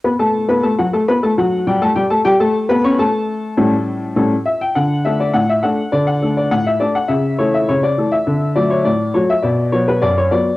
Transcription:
X:1
M:2/4
L:1/16
Q:1/4=102
K:D
V:1 name="Upright piano"
[B,Bb] [A,Aa]2 [B,Bb] [A,Aa] [F,Ff] [A,Aa] [B,Bb] | [A,Aa] [F,Ff]2 [G,Gg] [A,Aa] [G,Gg] [A,Aa] [G,Gg] | [A,Aa]2 [B,Bb] [Ccc'] [A,Aa]4- | [A,Aa]6 e g |
f2 e d f e f2 | d f2 d f e d f | e2 c e c d2 e- | e2 d c d2 c e |
d2 c B d c d2 |]
V:2 name="Upright piano"
z8 | z8 | z8 | [A,,G,CA]2 z2 [A,,G,CA]2 z2 |
D,2 [A,DA]2 A,,2 [A,DA]2 | D,2 [A,DA]2 A,,2 [A,DA]2 | C,2 [E,A,A]2 C,2 [E,A,A]2 | D,2 [F,A,F]2 A,,2 [F,A,F]2 |
B,,2 [F,B,F]2 F,,2 [F,B,F]2 |]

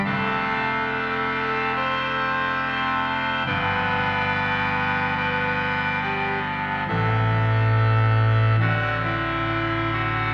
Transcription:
X:1
M:4/4
L:1/8
Q:1/4=70
K:Ddor
V:1 name="Pipe organ"
[Afa]4 [cac']4 | [Bgb]4 [Bgb]2 [Gdg] z | [Aea]4 [^Fd^f] [Ee]2 [Ff] |]
V:2 name="Pipe organ" clef=bass
[F,,,F,,A,CD]8 | [G,,,G,,F,B,D]8 | [A,,,A,,E,C]4 [A,,,A,,D,CD]4 |]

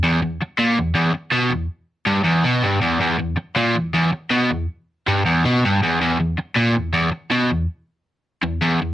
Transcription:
X:1
M:4/4
L:1/8
Q:1/4=161
K:Em
V:1 name="Overdriven electric guitar" clef=bass
E,, E,, z ^A,, E,, E,, z B,, | E,, z2 G,, E,, B,, G,, E,, | E,, E,, z ^A,, E,, E,, z B,, | E,, z2 G,, E,, B,, G,, E,, |
E,, E,, z ^A,, E,, E,, z B,, | E,, z4 E,, E,, E,, |]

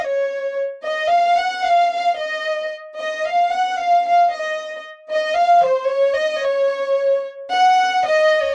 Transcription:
X:1
M:2/4
L:1/16
Q:1/4=112
K:Ebdor
V:1 name="Violin section"
d4 z2 e2 | f2 g2 f2 f2 | e4 z2 e2 | f2 g2 f2 f2 |
e4 z2 e2 | f2 c2 d2 e2 | d6 z2 | [K:D#m] f4 d3 c |]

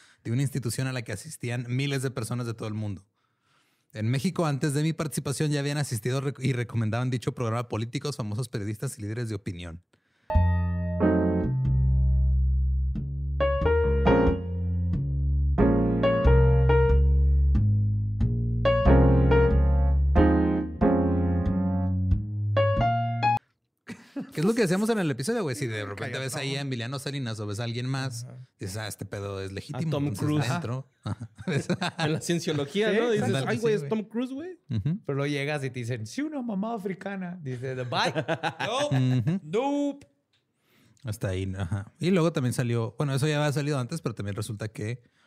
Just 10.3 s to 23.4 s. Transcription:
X:1
M:4/4
L:1/8
Q:"Swing" 1/4=92
K:Bbm
V:1 name="Grand piano"
[e=a]6 z2 | z d B B z4 | z d B B z4 | z d B B z4 |
z4 z d f a |]
V:2 name="Grand piano"
z2 [G,=A,CE] z4 z | z3 [F,A,CD] z4 | [F,A,B,D]3 z4 z | z2 [F,A,CD]3 z [F,A,CE] z |
[F,A,CD]3 z4 z |]
V:3 name="Upright bass" clef=bass
F,,3 C, C,,4 | D,,2 (3E,, D,, B,,, F,,2 D,,2 | B,,,2 C,,2 D,,2 A,,,2 | B,,,2 C,,2 D,,2 E,,2 |
F,,2 G,,2 A,,2 B,,2 |]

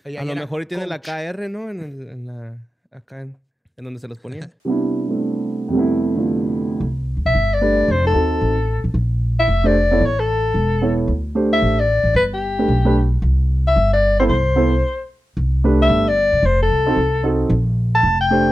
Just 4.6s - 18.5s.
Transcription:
X:1
M:4/4
L:1/8
Q:"Swing" 1/4=224
K:C
V:1 name="Soprano saxophone"
z8 | z8 | z3 e2 d3 | c A6 z |
z3 e2 d3 | ^c A6 z | z3 e2 d3 | B G6 z |
z3 e2 d2 c | c6 z2 | z3 e2 d3 | c A6 z |
z3 a2 g3 |]
V:2 name="Grand piano"
[C,G,B,DE]3 [G,A,CD]4- [G,A,CD] | [F,,C,G,A,B,E]3 [D,A,B,F]4- [D,A,B,F] | z6 [A,DGB]2 | z2 [C_E_GA]3 z3 |
z4 z [A,DGc] z [B,EA_d] | z6 [B,EA^c]2 | z2 [A,DGc]3 z3 | z3 [A,DGB] z [A,DGB] z2 |
z6 z [B,EAc] | z2 [B,EAc] z4 z | z2 [A,DGB]3 z3 | z3 [C_E_GA] z2 [CEGA]2 |
z6 [A,DGc]2 |]
V:3 name="Upright bass" clef=bass
z8 | z8 | C,,2- (3C,, D,, B,,, G,,,4 | F,,,2 _E,,2 A,,,3 A,,, |
_B,,,4 F,,,4 | A,,,4 E,,,4 | D,,4 A,,,3 A,,, | G,,,4 B,,,4 |
C,,4 G,,,4 | C,,4 z4 | C,,4 G,,,3 C,, | F,,,2 C,,2 C,,4 |
_B,,,4 F,,,4 |]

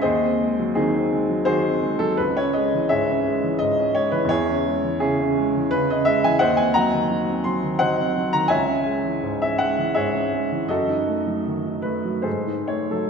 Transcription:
X:1
M:3/4
L:1/16
Q:1/4=84
K:C#m
V:1 name="Grand piano"
[G^Bd]4 [^B,DG]4 [FGB]3 A | B c d2 [Gce]4 d2 c B | [EGc]4 [CEG]4 B d e g | [=c_e_g] ^g [e_g^a]4 =c'2 [ceg]3 a |
[ceg]4- [ceg] e f2 [Gce]2 z2 | [FAd]6 B2 [GA^B]2 c A |]
V:2 name="Grand piano" clef=bass
D,, ^B, G, F, D, B, G, F, D, B, G, F, | C,, C G, E, G,, C G, E, G,, C G, E, | E,, C G, E, C, C G, E, C, C G, E, | _E,, =C _G, _E, G, C G, E, G, C G, E, |
C,, C G, E, G,, C G, E, G,, C G, E, | F,, D A, F, D, D A, F, G,, D A, F, |]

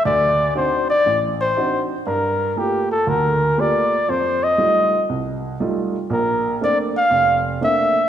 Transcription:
X:1
M:4/4
L:1/8
Q:"Swing" 1/4=119
K:F
V:1 name="Flugelhorn"
d2 c d2 c2 z | B2 G A B2 d2 | c _e3 z4 | B2 d f2 z e2 |]
V:2 name="Upright piano"
D,,2 [CD_E^F] z A,,,2 [CDEF] z | G,,2 [A,B,FG] z [D,,D,]2 [A,B,FG] z | F,,2 [G,A,_EF] z C,,2 [G,A,EF] z | B,,,2 [A,B,CD] z F,,,2 [A,B,CD] z |]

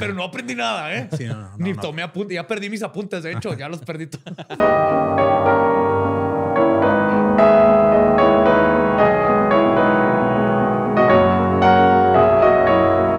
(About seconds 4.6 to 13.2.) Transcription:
X:1
M:4/4
L:1/16
Q:1/4=112
K:D#phr
V:1 name="Grand piano"
[=Gd]4 [Gc]2 [CA]8 [Ec]2 | [DB]4 [Ge]4 [Gd]2 [Ec]2 [DB]4 | [Gd]4 [Ec]2 [DB]8- [DB] [Fd] | [Fc]4 [Af]4 [Ge]2 [Fd]2 [Ec]4 |]
V:2 name="Grand piano" clef=bass
=G,,, D, [A,C] =G,, D, G,, A, D, G,,, G,, [A,C] D, G,, D, [A,C] G,, | G,,, D, [G,B,] D,, D, D,, [G,B,] D, D,, D, [G,B,] D,, D, D,, [G,B,] D, | B,,, D, [G,B,] B,, D, B,, [G,B,] D, B,,, B,, [G,B,] D, B,, D, [G,B,] B,, | [F,,,F,,] F, [F,A,] C, F, C, [F,A,] F, B,,, F, [F,A,] F,, F, F,, [F,A,] F, |]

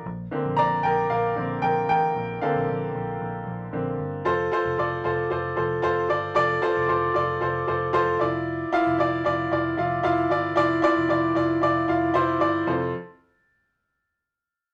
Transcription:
X:1
M:4/4
L:1/16
Q:1/4=114
K:F
V:1 name="Upright piano"
z4 [db]2 [Bg]2 [Bf]4 [Bg]2 [Bg]2- | [Bg]2 [Af]12 z2 | [FAc]2 [FAc]2 [FAd]2 [FAc]2 [FAc]2 [FAc]2 [FAc]2 [FAd]2 | [FAd]2 [FAc]2 [FAc]2 [FAd]2 [FAc]2 [FAc]2 [FAc]2 [EFd]2- |
[EFd]2 [EFf]2 [EFd]2 [EFd]2 [EFd]2 [EFf]2 [EFf]2 [EFd]2 | [EFd]2 [EFd]2 [EFd]2 [EFd]2 [EFd]2 [EFf]2 [EFc]2 [EFd]2 | [FAc]2 z12 z2 |]
V:2 name="Upright piano"
z2 [D,B,C]2 z6 [D,B,C]2 z4 | z2 [D,B,C]6 z4 [D,B,C]2 z2 | z16 | z16 |
z16 | z16 | F,,2 z12 z2 |]
V:3 name="Picked electric bass" clef=bass
B,,,2 z B,,, B,,,2 B,,,2 B,,,2 B,,,2 B,,,2 A,,,2 | B,,,2 z B,,, B,,,2 B,,,2 B,,,2 B,,,2 B,,,2 G,,,2 | F,,,2 z F,,, F,,,2 F,,,2 F,,,2 F,,,2 F,,,2 G,,,2 | F,,,2 z F,,, F,,,2 F,,,2 F,,,2 F,,,2 F,,,2 F,,,2- |
F,,,2 z F,,, F,,,2 F,,,2 F,,,2 F,,,2 F,,,2 G,,,2 | F,,,2 z F,,, F,,,2 F,,,2 F,,,2 F,,,2 F,,,2 G,,,2 | F,,,2 z12 z2 |]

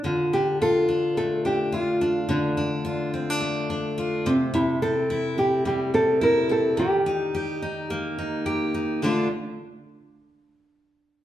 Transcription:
X:1
M:4/4
L:1/16
Q:"Swing 16ths" 1/4=107
K:Dm
V:1 name="Nylon-string guitar"
F2 G2 A4 A2 G2 F4 | D12- D2 C2 | E2 A4 G2 G2 A2 B2 A2 | G12- G2 z2 |
D2 z12 z2 |]
V:2 name="Steel-string acoustic guitar"
D,2 D2 F2 D2 A,2 D2 F2 D2 | D,2 D2 F2 C D A,2 D2 F2 C,2 | C,2 C2 E2 C2 G,2 C2 E2 C2 | _E,2 _E2 G2 E2 B,2 E2 G2 E2 |
[D,A,DF]2 z12 z2 |]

